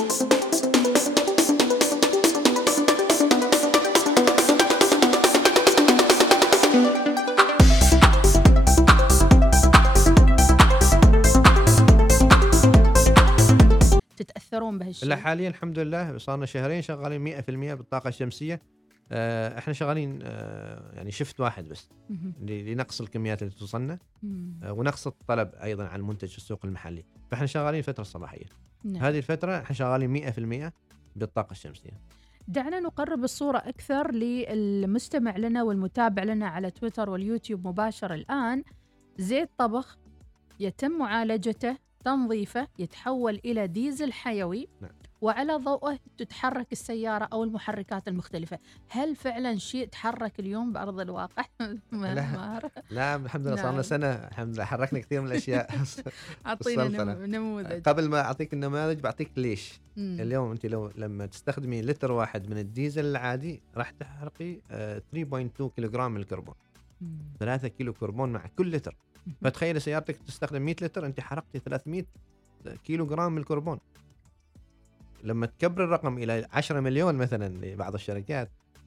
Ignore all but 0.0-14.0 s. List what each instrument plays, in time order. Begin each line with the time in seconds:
0.10 analog synth bass A1, synth pluck C5, open hi-hat
0.20 analog synth bass G1, synth pluck C4, closed hi-hat
0.31 synth pluck C5, snare, closed hi-hat
0.42 synth pluck G4, closed hi-hat
0.52 analog synth bass A1, synth pluck E4, open hi-hat
0.58 closed hi-hat
0.63 analog synth bass A1, synth pluck C4, closed hi-hat
0.74 synth pluck B3, snare, closed hi-hat
0.85 synth pluck B4, closed hi-hat
0.95 analog synth bass E1, synth pluck D5, snare, open hi-hat
1.06 analog synth bass E1, synth pluck D4, closed hi-hat
1.17 synth pluck D5, snare, closed hi-hat
1.27 synth pluck G4, closed hi-hat
1.38 analog synth bass E2, synth pluck E4, snare, open hi-hat
1.49 analog synth bass E2, synth pluck D4, closed hi-hat
1.60 synth pluck B3, snare, closed hi-hat
1.70 synth pluck B4, closed hi-hat
1.81 analog synth bass E1, synth pluck D5, snare, open hi-hat
1.92 analog synth bass E1, synth pluck D4, closed hi-hat
2.02 synth pluck D5, snare, closed hi-hat
2.13 synth pluck G4, closed hi-hat
2.24 analog synth bass E1, synth pluck E4, snare, open hi-hat
2.29 closed hi-hat
2.35 analog synth bass E2, synth pluck D4, closed hi-hat
2.45 synth pluck B3, snare, closed hi-hat
2.56 synth pluck B4, closed hi-hat
2.67 analog synth bass E1, synth pluck D5, snare, open hi-hat
2.77 analog synth bass E1, synth pluck D4, closed hi-hat
2.88 synth pluck D5, snare, closed hi-hat
2.99 synth pluck G4, closed hi-hat
3.10 analog synth bass E2, synth pluck E4, snare, open hi-hat
3.20 analog synth bass E2, synth pluck D4, closed hi-hat
3.31 synth pluck B3, snare, closed hi-hat
3.42 synth pluck B4, closed hi-hat
3.52 analog synth bass E1, synth pluck D5, snare, open hi-hat
3.63 analog synth bass E1, synth pluck D4, closed hi-hat
3.74 synth pluck D5, snare, closed hi-hat
3.85 synth pluck G4, closed hi-hat
3.95 analog synth bass E1, synth pluck E4, snare, open hi-hat
4.01 closed hi-hat
4.06 analog synth bass E2, synth pluck D4, closed hi-hat
4.17 synth pluck B3, snare, closed hi-hat
4.27 synth pluck D5, snare, closed hi-hat
4.38 analog synth bass G1, synth pluck G5, snare, open hi-hat
4.49 analog synth bass G1, synth pluck D4, snare, closed hi-hat
4.60 synth pluck G5, snare, closed hi-hat
4.70 synth pluck B4, snare, closed hi-hat
4.81 analog synth bass G2, synth pluck G4, snare, open hi-hat
4.92 analog synth bass G2, synth pluck D4, snare, closed hi-hat
5.02 synth pluck B3, snare, closed hi-hat
5.13 synth pluck D5, snare, closed hi-hat
5.24 analog synth bass G1, synth pluck G5, snare, open hi-hat
5.35 analog synth bass G1, synth pluck D4, snare, closed hi-hat
5.45 synth pluck G5, snare, closed hi-hat
5.56 synth pluck B4, snare, closed hi-hat
5.67 analog synth bass G1, synth pluck G4, snare, open hi-hat
5.72 closed hi-hat
5.77 analog synth bass G2, synth pluck D4, snare, closed hi-hat
5.88 synth pluck B3, snare, closed hi-hat
5.99 synth pluck D5, snare, closed hi-hat
6.10 analog synth bass G1, synth pluck G5, snare, open hi-hat
6.20 analog synth bass G1, synth pluck D4, snare, closed hi-hat
6.31 synth pluck G5, snare, closed hi-hat
6.42 synth pluck B4, snare, closed hi-hat
6.52 analog synth bass G2, synth pluck G4, snare, open hi-hat
6.63 analog synth bass G2, synth pluck D4, snare, closed hi-hat
6.74 synth pluck B3
6.85 synth pluck D5
6.95 synth pluck G5
7.06 synth pluck D4
7.17 synth pluck G5
7.27 synth pluck B4
7.38 synth pluck G4, clap
7.49 synth pluck D4
7.60 synth pluck C4, kick, closed hi-hat, crash
7.70 synth pluck E5
7.81 analog synth bass C2, synth pluck G5, open hi-hat
7.92 analog synth bass C2, synth pluck E4, closed hi-hat
8.02 synth pluck G5, kick, clap, closed hi-hat
8.13 synth pluck C5, closed hi-hat
8.24 analog synth bass G1, synth pluck G4, open hi-hat
8.35 analog synth bass G1, synth pluck E4, closed hi-hat
8.45 synth pluck C4, kick, closed hi-hat
8.56 synth pluck E5
8.67 analog synth bass C2, synth pluck G5, open hi-hat
8.78 analog synth bass C2, synth pluck E4, closed hi-hat
8.88 synth pluck G5, kick, clap, closed hi-hat
8.99 synth pluck C5, closed hi-hat
9.10 analog synth bass C2, synth pluck G4, open hi-hat
9.20 analog synth bass G1, synth pluck E4, closed hi-hat
9.31 synth pluck C4, kick, closed hi-hat
9.42 synth pluck E5
9.52 analog synth bass C2, synth pluck G5, open hi-hat
9.63 analog synth bass C2, synth pluck E4, closed hi-hat
9.74 synth pluck G5, kick, clap, closed hi-hat
9.85 synth pluck C5, closed hi-hat
9.95 analog synth bass G1, synth pluck G4, open hi-hat
10.06 analog synth bass G1, synth pluck E4, closed hi-hat
10.17 synth pluck C4, kick, closed hi-hat
10.28 synth pluck E5
10.38 analog synth bass C2, synth pluck G5, open hi-hat
10.49 analog synth bass C2, synth pluck E4, closed hi-hat
10.60 synth pluck G5, kick, clap, closed hi-hat
10.70 synth pluck C5, closed hi-hat
10.81 analog synth bass C2, synth pluck G4, open hi-hat
10.92 analog synth bass G1, synth pluck E4, closed hi-hat
11.03 synth pluck A3, kick, closed hi-hat
11.13 synth pluck A4
11.24 analog synth bass A1, synth pluck C5, open hi-hat
11.35 analog synth bass A1, synth pluck C4, closed hi-hat
11.45 synth pluck C5, kick, clap, closed hi-hat
11.56 synth pluck G4, closed hi-hat
11.67 analog synth bass A2, synth pluck E4, open hi-hat
11.77 analog synth bass A2, synth pluck C4, closed hi-hat
11.88 synth pluck A3, kick, closed hi-hat
11.99 synth pluck A4
12.10 analog synth bass A1, synth pluck C5, open hi-hat
12.20 analog synth bass A1, synth pluck C4, closed hi-hat
12.31 synth pluck C5, kick, clap, closed hi-hat
12.42 synth pluck G4, closed hi-hat
12.52 analog synth bass A1, synth pluck E4, open hi-hat
12.63 analog synth bass A2, synth pluck C4, closed hi-hat
12.74 synth pluck A3, kick, closed hi-hat
12.85 synth pluck A4
12.95 analog synth bass A1, synth pluck C5, open hi-hat
13.06 analog synth bass A1, synth pluck C4, closed hi-hat
13.17 synth pluck C5, kick, clap, closed hi-hat
13.27 synth pluck G4, closed hi-hat
13.38 analog synth bass A2, synth pluck E4, open hi-hat
13.49 analog synth bass A2, synth pluck C4, closed hi-hat
13.60 synth pluck A3, kick, closed hi-hat
13.70 synth pluck A4
13.81 analog synth bass A1, synth pluck A3, kick, open hi-hat
13.92 analog synth bass G1, synth pluck G4, closed hi-hat